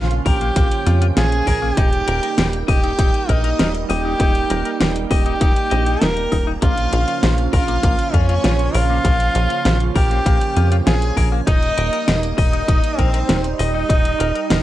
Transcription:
Already playing: A#1 C#3 F3 A#3 C#4 F4 F5
0.11 closed hi-hat
0.26 A#1 G4 A#4 G5, kick, open hi-hat
0.41 A#3, closed hi-hat
0.56 A#1 A#3, kick, closed hi-hat
0.71 closed hi-hat
0.86 F2 F4, closed hi-hat
1.02 F4, closed hi-hat
1.17 A#1 F4 G#4 G#5, snare, closed hi-hat
1.32 closed hi-hat
1.47 A#1 A#4, kick, open hi-hat
1.62 A#3
1.77 D#1 G3 D#4 G4 G5, kick, closed hi-hat
1.93 closed hi-hat
2.08 D#1 A#4, closed hi-hat
2.23 A#4, closed hi-hat
2.38 D#1 A#4, snare, closed hi-hat
2.53 closed hi-hat
2.68 D#1 G4 D#5 G5, kick, open hi-hat
2.83 D#4, closed hi-hat
2.99 D#1 D#4, kick, closed hi-hat
3.14 closed hi-hat
3.29 A#1 D#4 A#4 D#5, kick, closed hi-hat
3.44 A#4, closed hi-hat
3.59 D#1 A#4, snare, closed hi-hat
3.74 closed hi-hat
3.89 D#1 G4 D#5 G5, open hi-hat
4.05 D#4
4.20 D#1 D#4, kick, closed hi-hat
4.35 closed hi-hat
4.50 D#1 A#4, closed hi-hat
4.65 A#4, closed hi-hat
4.80 D#1 A#4, snare, closed hi-hat
4.96 closed hi-hat
5.11 D#1 G4 D#5 G5, kick, open hi-hat
5.26 D#4, closed hi-hat
5.41 D#1 D#4, kick, closed hi-hat
5.56 closed hi-hat
5.71 A#1 D#5, closed hi-hat
5.86 D#4, closed hi-hat
6.02 D#1 D#4 A#4 A#5, snare, closed hi-hat
6.17 closed hi-hat
6.32 D#1 D#4, kick, open hi-hat
6.47 D#4
6.62 A#1 C#3 F3 A#3 C#4 F4 F5, kick, closed hi-hat
6.77 closed hi-hat
6.92 A#1 F4, closed hi-hat
7.08 F4, closed hi-hat
7.23 A#1 F4, snare, closed hi-hat
7.38 closed hi-hat
7.53 A#1 F4 A#4 F5, kick, open hi-hat
7.68 A#3, closed hi-hat
7.83 A#1 A#3, kick, closed hi-hat
7.99 closed hi-hat
8.14 F2 C#4 F4 C#5, kick, closed hi-hat
8.29 F4, closed hi-hat
8.44 A#1 F4, snare, closed hi-hat
8.59 closed hi-hat
8.74 A#1 F4 A#4 F5, open hi-hat
8.89 A#3
9.05 A#1 A#3, kick, closed hi-hat
9.20 closed hi-hat
9.35 A#1 F4, closed hi-hat
9.50 F4, closed hi-hat
9.65 A#1 F4, snare, closed hi-hat
9.80 closed hi-hat
9.96 A#1 G4 A#4 G5, kick, open hi-hat
10.11 A#3, closed hi-hat
10.26 A#1 A#3, kick, closed hi-hat
10.41 closed hi-hat
10.56 F2 F4, closed hi-hat
10.71 F4, closed hi-hat
10.86 A#1 F4 G#4 G#5, snare, closed hi-hat
11.02 closed hi-hat
11.17 A#1 A#4, kick, open hi-hat
11.32 A#3
11.47 D#1 G3 A#3 D#4 D#5, kick, closed hi-hat
11.62 closed hi-hat
11.78 D#1 A#4, closed hi-hat
11.93 A#4, closed hi-hat
12.08 D#1 A#4, snare, closed hi-hat
12.23 closed hi-hat
12.38 D#1 D#4 D#5, kick, open hi-hat
12.53 D#4, closed hi-hat
12.68 D#1 D#4, kick, closed hi-hat
12.84 closed hi-hat
12.98 A#1 C4 A#4 C5, kick, closed hi-hat
13.14 A#4, closed hi-hat
13.29 D#1 A#4, snare, closed hi-hat
13.44 closed hi-hat
13.59 D#1 D#4 D#5, open hi-hat
13.74 D#4
13.89 D#1 D#4, kick, closed hi-hat
14.05 closed hi-hat
14.20 D#1 A#4, closed hi-hat
14.35 A#4, closed hi-hat
14.50 D#1 A#4, snare, closed hi-hat

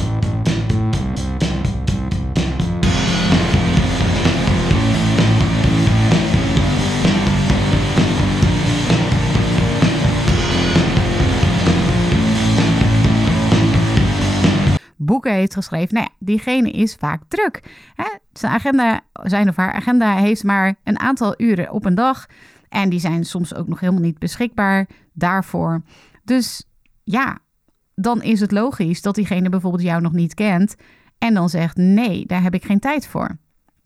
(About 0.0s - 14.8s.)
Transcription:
0.00 A1
0.23 A1, kick, closed hi-hat
0.46 A1, snare, closed hi-hat
0.69 A2, kick, closed hi-hat
0.93 C2, kick, closed hi-hat
1.17 C2, closed hi-hat
1.40 C2, snare, closed hi-hat
1.64 C2, kick, closed hi-hat
1.87 C2, kick, closed hi-hat
2.11 C2, kick, closed hi-hat
2.35 C2, snare, closed hi-hat
2.60 F2, kick, closed hi-hat
2.83 F1 F3 G#3 C4 F4, kick, crash
3.07 F1 G#3 C4 F4, open hi-hat
3.30 F1 F3 G#3 C4 F4, snare, open hi-hat
3.53 F1 G#3 C4 F4, kick, open hi-hat
3.77 F1 F3 G#3 C4 F4, kick, open hi-hat
4.00 F1 F3 G#3 C4 F4, kick, open hi-hat
4.14 snare
4.23 F1 F3 G#3 C4 F4, snare, open hi-hat
4.47 F1 G#3 C4 F4, kick, open hi-hat
4.70 A1 A2 E3 A3 C#4 E4, kick, open hi-hat
4.94 A1 A3 C#4 E4, open hi-hat
5.16 A1 A2 E3 A3 C#4 E4, snare, open hi-hat
5.39 A1 A3 C#4 E4, kick, open hi-hat
5.63 A1 E3 A3 C#4 E4, kick, open hi-hat
5.86 A1 A2 E3 A3 C#4 E4, kick, open hi-hat
6.09 A1 E3 A3 C#4 E4, snare, open hi-hat
6.33 F1 A3 C#4 E4, kick, open hi-hat
6.55 G1 G2 D3 G3 B3 D4, kick, open hi-hat
6.79 G1 B3 D4, open hi-hat
6.83 G3
7.02 G1 G2 D3 G3 B3 D4, snare, open hi-hat
7.24 G1 G3 B3 D4, kick, open hi-hat
7.48 G1 D3 G3 B3 D4, kick, open hi-hat
7.71 G1 G2 D3 G3 B3 D4, kick, open hi-hat
7.94 G1 D3 G3 B3 D4, snare, open hi-hat
8.17 G1 G3 B3 D4, kick, open hi-hat
8.41 A#1 A#2 D3 F3 A#3 D4, kick, open hi-hat
8.64 A#1 F3 A#3 D4, open hi-hat
8.87 A#1 A#2 D3 F3 A#3 D4, snare, open hi-hat
9.11 A#1 F3 A#3 D4, kick, open hi-hat
9.35 A#1 D3 F3 A#3 D4, kick, open hi-hat
9.56 A#1 A#2 D3 F3 A#3 D4, kick, open hi-hat
9.80 A#1 D3 F3 A#3 D4, snare, open hi-hat
10.03 A#1 F3 A#3 D4, kick, open hi-hat
10.26 F1 F3 G#3 C4 F4, kick, crash
10.49 F1 G#3 C4 F4, open hi-hat
10.73 F1 F3 G#3 C4 F4, snare, open hi-hat
10.96 F1 G#3 C4 F4, kick, open hi-hat
11.18 F1 F3 G#3 C4 F4, kick, open hi-hat
11.41 F1 F3 G#3 C4 F4, kick, open hi-hat
11.57 snare
11.64 F1 F3 G#3 C4 F4, snare, open hi-hat
11.87 A#1 G#3 C4 F4, kick, open hi-hat
12.11 A1 A2 E3 A3 C#4 E4, kick, open hi-hat
12.35 A1 A3 C#4 E4, open hi-hat
12.57 A1 A2 E3 A3 C#4 E4, snare, open hi-hat
12.81 A1 A3 C#4 E4, kick, open hi-hat
13.04 A1 E3 A3 C#4 E4, kick, open hi-hat
13.26 A1 A2 E3 A3 C#4 E4, kick, open hi-hat
13.51 A1 E3 A3 C#4 E4, snare, open hi-hat
13.73 A1 A3 C#4 E4, kick, open hi-hat
13.96 G1 G2 D3 G3 B3 D4, kick, open hi-hat
14.19 G1 G3 B3 D4, open hi-hat
14.43 G1 G2 D3 G3 B3 D4, snare, open hi-hat
14.66 G1 G3 B3 D4, kick, open hi-hat

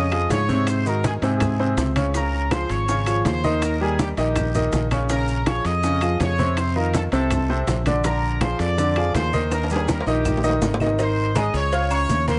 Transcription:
Already playing: F2 D#5 D#6
0.12 F3 F4 G#4, high conga, high timbale, claves
0.30 G#2 C#5 C#6, high bongo, low bongo, high conga, high timbale, low timbale, short guiro, maracas
0.49 C3 C4 C5, high conga, short guiro, maracas
0.67 C5 C6, high bongo, high conga, high timbale, long guiro, claves, maracas
0.86 D#3 D#4 F#4 A#4 A#5, high conga, maracas
1.04 G#4 G#5, high bongo, high conga, high timbale, short guiro, maracas
1.22 G#2 C3 C4 G#4 C5 G#5, high bongo, high conga, high timbale, short guiro, maracas
1.40 high bongo, high conga, low conga, high timbale, long guiro, claves, maracas
1.59 C3 C4 C5, high bongo, high conga
1.77 C#2, high bongo, low bongo, high conga, high timbale, short guiro, maracas
1.96 C#3 C#4 C#5, high bongo, high conga, high timbale, short guiro, claves, maracas
2.14 C#3 C#4 A#4 C#5 A#5, high bongo, high conga, high timbale, long guiro, maracas
2.33 high conga
2.51 F3 F4 G#4 C5 C6, high bongo, high conga, high timbale, short guiro, claves, maracas
2.69 G#1 C#5 C#6, high conga, high timbale, short guiro, maracas
2.88 C#3 C#4 C#5, high bongo, high conga, long guiro, maracas
3.06 F3 F4 G#4, high conga, high timbale, claves, maracas
3.25 D#2 C5 C6, high bongo, low bongo, high conga, high timbale, low timbale, short guiro, maracas
3.44 D#3 D#4 D#5, high conga, short guiro, maracas
3.62 A#4 A#5, high bongo, high conga, high timbale, long guiro, claves, maracas
3.81 G3 G4 G#4 A#4 G#5, high conga
3.99 G4 G5, high bongo, high conga, high timbale, short guiro, maracas
4.17 A#1 D#3 D#4 G4 D#5 G5, high bongo, high conga, high timbale, short guiro, maracas
4.36 high bongo, high conga, low conga, high timbale, long guiro, claves, maracas
4.54 D#3 D#4 D#5, high bongo, high conga, low conga, maracas
4.72 A#1, high bongo, low bongo, high conga, high timbale, short guiro, maracas
4.91 C#3 C#4 C#5, high bongo, high conga, high timbale, short guiro, claves, maracas
5.09 C#3 C#4 A#4 C#5 A#5, high bongo, high conga, high timbale, long guiro, maracas
5.28 high conga, maracas
5.46 F3 F4 G#4 C#5 C#6, high bongo, high conga, high timbale, short guiro, claves, maracas
5.65 F2 D#5 D#6, high conga, high timbale, short guiro, maracas
5.83 C#3 C#4 C#5, high bongo, high conga, long guiro, maracas
6.01 F3 F4 G#4, high conga, high timbale, claves, maracas
6.20 F2 C#5 C#6, high bongo, low bongo, high conga, high timbale, low timbale, short guiro, maracas
6.38 C3 C4 C5, high conga, short guiro, maracas
6.57 C5 C6, high bongo, high conga, high timbale, long guiro, claves, maracas
6.76 D#3 D#4 F4 A#4 A#5, high conga
6.94 A4 A5, high bongo, high conga, high timbale, short guiro, maracas
7.12 C2 C3 C4 A4 C5 A5, high bongo, high conga, high timbale, short guiro, maracas
7.31 high bongo, high conga, low conga, high timbale, long guiro, claves, maracas
7.49 C3 C4 C5, high bongo, high conga
7.67 A#1, high bongo, low bongo, high conga, high timbale, low timbale, short guiro, maracas
7.86 D3 D4 D5, high bongo, high conga, high timbale, short guiro, claves, maracas
8.04 D3 D4 A#4 D5 A#5, high bongo, high timbale, long guiro, maracas
8.23 high conga
8.41 F3 F4 G#4 C5 C6, high bongo, high conga, high timbale, short guiro, claves, maracas
8.59 F2 D5 D6, high conga, high timbale, short guiro, maracas
8.78 D3 D4 D5, high bongo, high conga, long guiro, maracas
8.96 F3 F4 G#4, high conga, high timbale, claves
9.14 D#2 C5 C6, high bongo, low bongo, high conga, high timbale, low timbale, short guiro, maracas
9.33 D#3 D#4 D#5, high conga, short guiro, maracas
9.51 A#4 A#5, high bongo, high conga, high timbale, long guiro, claves, maracas
9.64 high timbale
9.70 G3 G4 G#4 A#4 G#5, high conga, maracas
9.76 high timbale
9.88 A#4 A#5, high bongo, high conga, high timbale, short guiro, maracas
10.01 low timbale
10.06 A#1 D#3 D#4 G4 D#5 G5, high bongo, high conga, short guiro, maracas
10.25 high bongo, high conga, low conga, long guiro, claves, maracas
10.37 low timbale
10.44 D#3 D#4 D#5, high bongo, high conga, maracas
10.50 low timbale
10.62 G#1, high bongo, low bongo, high conga, low timbale, short guiro, maracas
10.74 low timbale
10.80 D#3 D#4 D#5, high bongo, high conga, short guiro, claves, maracas
10.86 low timbale
10.98 D#3 D#4 C5 D#5 C6, cowbell, high conga, long guiro, maracas
11.17 high conga
11.35 G#3 G#4 D#5 G#5 D#6, cowbell, high conga, low agogo, short guiro, claves, maracas
11.54 C#2 C#5 C#6, cowbell, high conga, short guiro, maracas
11.72 F4 F5 F6, cowbell, high conga, low agogo, long guiro, maracas
11.90 C#4 C#5 C#6, high conga, low agogo, claves, maracas
12.09 D#2, cowbell, high conga, low timbale, short guiro, maracas
12.28 A#3 A#4 C5 A#5 C6, cowbell, high conga, low agogo, short guiro, maracas

